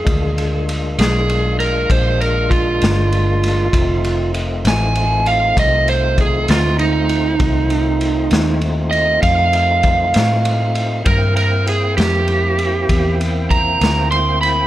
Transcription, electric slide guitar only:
X:1
M:12/8
L:1/8
Q:3/8=65
K:Fmix
V:1 name="Electric slide guitar"
_A2 z A2 B c B F4- | F2 z _a2 f e c _A F E2- | E4 z e f6 | B B _A G4 z b2 c' =b |]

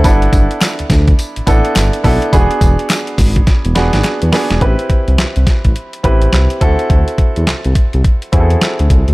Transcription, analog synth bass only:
X:1
M:4/4
L:1/16
Q:"Swing 16ths" 1/4=105
K:Ador
V:1 name="Analog synth bass" clef=bass
G,,,2 G,,, z2 D,, D,,2 z A,,, A,,, z G,,, z B,,, z | E,,, z E,,, z3 ^G,,,2 z E,,, E,,, G,,, z E,, z E,,, | A,,, z2 C,, C,, C,, z A,,, z2 A,,,2 C,, z D,, z | D,, z2 E,, C,, C,, z C,, z2 E,,2 z D,, C,, D,, |]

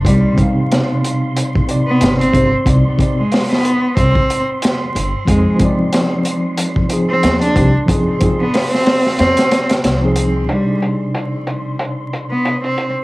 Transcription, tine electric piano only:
X:1
M:4/4
L:1/16
Q:"Swing 16ths" 1/4=92
K:Cm
V:1 name="Tine electric piano"
[C,CEd]2 [C,CEf]8 [C,CEd]4 [C,CEc] z | [C,CEd]2 [C,CEd] z12 z | [F,CEA]2 [F,CEd]8 [F,CEA]4 [F,CEG] z | [F,CEA]2 [F,CEA] z8 z2 [F,CEA]3 |
[C,DEd]16 |]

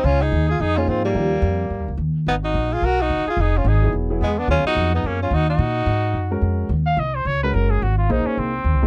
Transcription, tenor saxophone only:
X:1
M:4/4
L:1/8
Q:"Swing" 1/4=216
K:Ebm
V:1 name="Tenor saxophone"
D E2 F E D =C =G,- | =G,6 z2 | C E2 F G E2 F | E D E2 z2 ^G, =B, |
D E2 C B, D E E- | E6 z2 | z8 | z8 |]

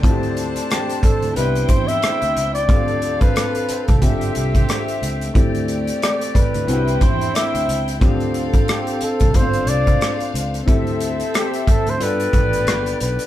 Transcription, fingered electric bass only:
X:1
M:4/4
L:1/16
Q:"Swing 16ths" 1/4=90
K:Ddor
V:1 name="Fingered electric bass" clef=bass
D,,4 z3 D,, C,,2 E,,2 z D,, _D,,2 | D,,4 z3 C,, G,,,2 C,,2 z2 _D,,2 | D,,4 z3 D,, C,,2 E,,2 z D,, _D,,2 | D,,4 z3 C,, G,,,2 C,,2 z2 _D,,2 |
D,,4 z3 D,, G,,2 A,,,2 G,,,2 B,,, z |]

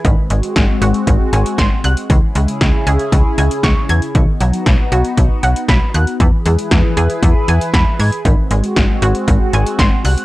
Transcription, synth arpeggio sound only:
X:1
M:4/4
L:1/8
Q:1/4=117
K:G#m
V:1 name="Synth arpeggio sound"
D, G, z F z g ^b f' | E, G, z G z g c' g' | D, F, z F z f b f' | E, G, z G z g b g' |
D, G, z F z g ^b f' |]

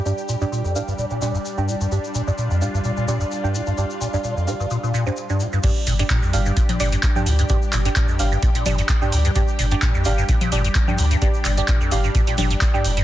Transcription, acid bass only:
X:1
M:4/4
L:1/16
Q:"Swing 16ths" 1/4=129
K:Gm
V:1 name="Acid bass" clef=bass
G,, z B,, G,, B,, F,, B,, G,, B,, B,, B,, G,, z G,, B,, G,, | G,, z B,, G,, B,, F,, B,, G,, B,, B,, B,, G,, z G,, B,, G,, | G,, z B,, G,, B,, F,, B,, G,, B,, B,, B,, G,, z G,, B,, G,, | G,, z B,, G,, B,, F,, B,, G,, B,, B,, B,, G,, z G,, B,, G,, |
G,, z B,, G,, B,, F,, B,, G,, B,, B,, B,, G,, z G,, B,, G,, | G,, z B,, G,, B,, F,, B,, G,, B,, B,, B,, G,, z G,, B,, G,, | G,, z B,, G,, B,, F,, B,, G,, B,, B,, B,, G,, z G,, B,, G,, |]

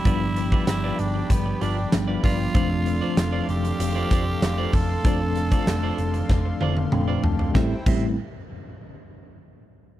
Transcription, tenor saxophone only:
X:1
M:4/4
L:1/8
Q:1/4=96
K:Am
V:1 name="Tenor saxophone"
E2 E D B, D z F- | F3 G4 A- | A6 z2 | z8 |]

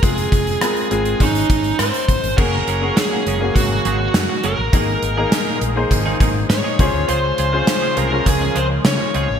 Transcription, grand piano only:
X:1
M:4/4
L:1/16
Q:1/4=102
K:Gblyd
V:1 name="Grand piano"
[A,CFA]3 z [A,CFB]2 [A,CFA]2 [A,DEA]6 z2 | [B,DGA]2 z [B,DGA]3 z [B,DGA]6 z3 | [B,EAB]2 z [B,EAB]3 z [B,EAc]6 z [DFAc]2- | [DFAc]2 z [DFAc]3 z [DFAB]6 z3 |]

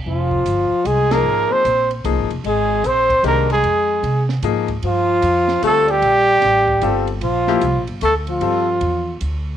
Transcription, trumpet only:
X:1
M:3/4
L:1/8
Q:"Swing" 1/4=151
K:Fdor
V:1 name="Trumpet"
F4 A B- | B c2 z3 | A2 c2 B A- | A3 z3 |
F4 =A G- | G4- G z | F3 z =A F- | F4 z2 |]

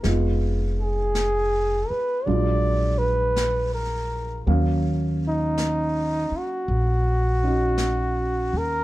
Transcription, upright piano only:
X:1
M:4/4
L:1/8
Q:"Swing" 1/4=54
K:Ebm
V:1 name="Upright piano"
[A,CEF]4 [G,A,=DF]4 | [G,B,Df]4- [G,B,Df] [DEG]3 |]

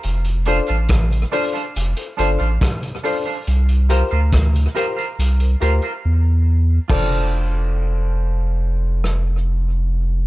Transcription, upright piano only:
X:1
M:4/4
L:1/16
Q:1/4=70
K:F
V:1 name="Upright piano"
z2 [DFAc] z3 [DFAc] z2 [Ac] [DFAc] z3 [DFAc] z | z2 [FGBc] z3 [FGBc] z2 [Bc] [FGBc] z4 z | [DFAc]16 |]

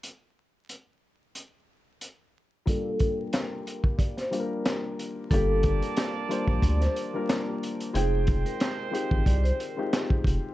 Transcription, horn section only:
X:1
M:4/4
L:1/8
Q:"Swing 16ths" 1/4=91
K:Gphr
V:1 name="Horn section"
z8 | [B,=Ad] z6 z | [B,d=a]6- [B,da] z | [A,cg]6- [A,cg] z |]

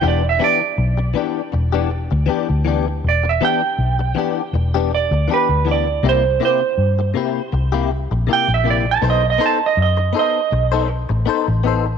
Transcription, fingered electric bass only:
X:1
M:4/4
L:1/16
Q:"Swing 16ths" 1/4=80
K:Em
V:1 name="Fingered electric bass" clef=bass
E,,,2 z2 B,,,2 z2 E,,,3 D,, z D,,3 | E,,,2 z2 B,,,2 z2 E,,,3 D,, z D,,3 | C,,2 z2 G,,2 z2 C,,3 _B,,, z B,,,3 | B,,,2 z2 F,,2 z2 B,,,3 A,,, z A,,,3 |]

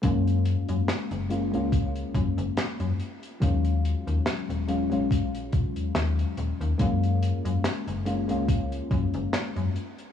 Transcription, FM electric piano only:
X:1
M:4/4
L:1/16
Q:"Swing 16ths" 1/4=71
K:Gb
V:1 name="FM electric piano"
[A,B,DF]6 [A,B,DF] [A,B,DF]6- [A,B,DF] z2 | [G,A,DF]6 [G,A,DF] [G,A,DF]8- [G,A,DF] | [A,B,DF]6 [A,B,DF] [A,B,DF]6- [A,B,DF] z2 |]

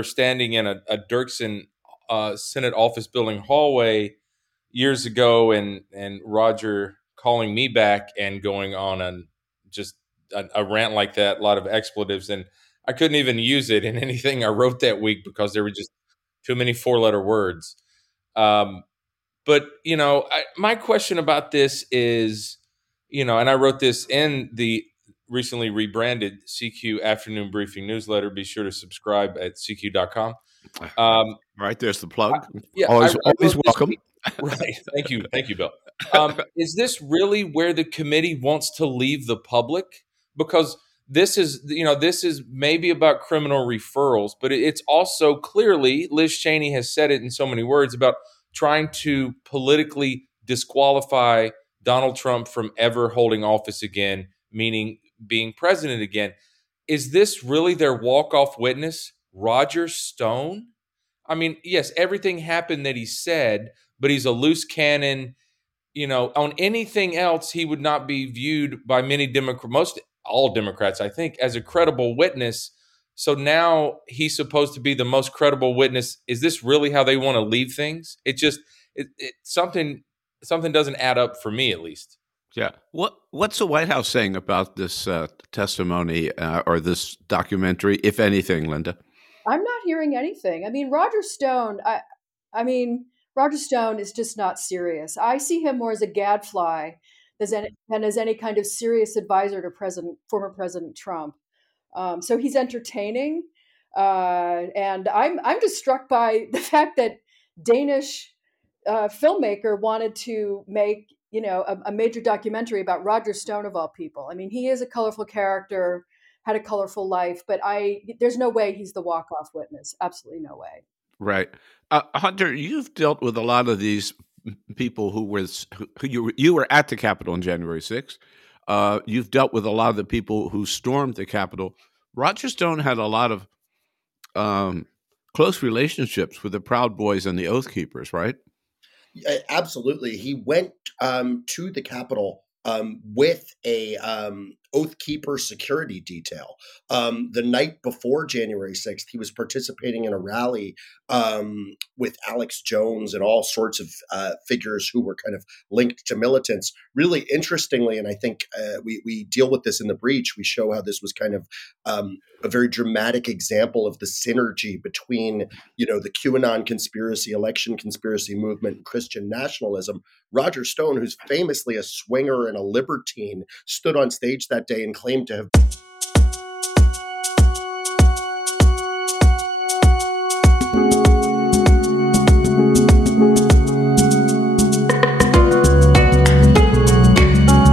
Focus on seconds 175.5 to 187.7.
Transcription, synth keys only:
X:1
M:4/4
L:1/8
Q:"Swing 16ths" 1/4=98
K:none
V:1 name="Synth keys"
z8 | z8 | z [A,^C^F^G]6 [A,CFG]- | [A,^C^F^G] [A,CFG]4- [A,CFG] z2 |
z8 |]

